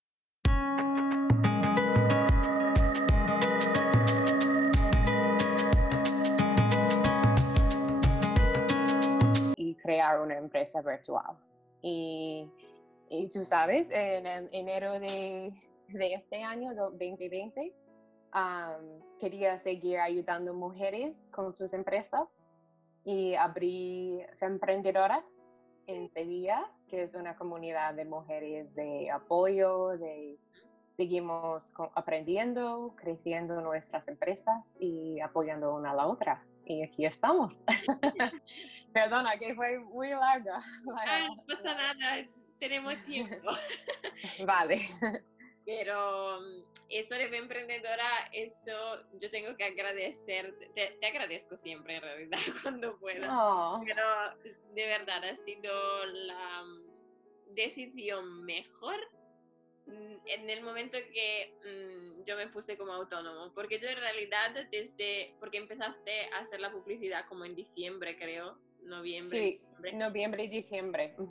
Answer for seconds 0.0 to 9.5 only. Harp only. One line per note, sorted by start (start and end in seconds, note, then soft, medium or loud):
0.45 2.09 C#4 medium
1.44 1.62 G#3 medium
1.63 3.07 G#3 medium
1.77 3.41 B4 medium
2.10 3.74 C#4 medium
3.09 3.26 G#3 medium
3.27 4.72 G#3 medium
3.41 5.06 B4 medium
3.74 5.39 C#4 medium
4.74 4.91 G#3 medium
4.93 5.78 G#3 medium
5.07 6.71 B4 medium
5.40 7.04 C#4 medium
6.38 6.56 G#3 medium
6.58 8.02 G#3 medium
6.72 8.36 B4 medium
7.04 8.69 C#4 medium
8.03 8.21 G#3 medium
8.22 8.41 G#3 medium
8.36 9.54 B4 medium
8.69 9.54 C#4 medium